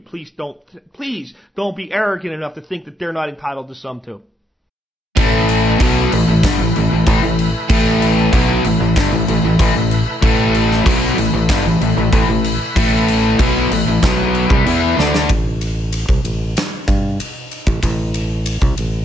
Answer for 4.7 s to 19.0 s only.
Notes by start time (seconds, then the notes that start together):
5.16 A1 A2 E3 A3 E4 B4, kick, crash
5.49 crash
5.80 B1 B2 F#3 B3, kick, crash
6.12 A1 A2 E3, crash
6.28 A1 A2 E3
6.43 G1 G2 D3, kick, snare, crash
6.60 A1 A2 E3
6.76 A1 A2 E3, crash
6.92 A1 A2 E3
7.07 A1 A2 E3, kick, crash
7.23 A1 A2 E3
7.39 crash
7.69 A1 A2 E3 A3, kick, crash
8.02 crash
8.32 B1 B2 F#3 B3, kick, crash
8.64 A1 A2 E3, crash
8.80 A1 A2 E3
8.96 G1 G2 D3, kick, snare, crash
9.12 A1 A2 E3
9.28 A1 A2 E3, crash
9.43 A1 A2 E3
9.59 A1 A2 E3, kick, crash
9.75 A1 A2 E3
9.91 crash
10.21 A1 A2 E3 A3, kick, crash
10.54 crash
10.72 snare
10.84 B1 B2 F#3 B3, kick, crash
11.17 A1 A2 E3, crash
11.33 A1 A2 E3
11.49 G1 G2 D3, kick, snare, crash
11.65 A1 A2 E3
11.81 A1 A2 E3, crash
11.97 A1 A2 E3
12.12 A1 A2 E3, kick, crash
12.28 A1 A2 E3
12.44 crash
12.75 A1 A2 E3 A3, kick, crash
13.08 crash
13.39 B1 B2 F#3 B3, kick, crash
13.71 A1 A2 E3, crash
13.88 A1 A2 E3
14.02 B1 B2 F#3 B3, kick, snare, crash
14.35 crash
14.50 C2 C3 G3, kick
14.66 E2 E3 B3 E4, crash
14.98 D2 D3 A3 D4, snare
15.15 snare
15.29 A1, kick, ride
15.61 ride
15.92 ride
16.09 C2, kick
16.24 A1, ride
16.57 snare, ride
16.88 G2, kick, ride
17.20 muted fingered electric bass stroke, ride
17.51 ride
17.67 A1, kick
17.83 A1, kick, ride
18.14 ride
18.46 ride
18.61 C2, kick
18.77 A1, ride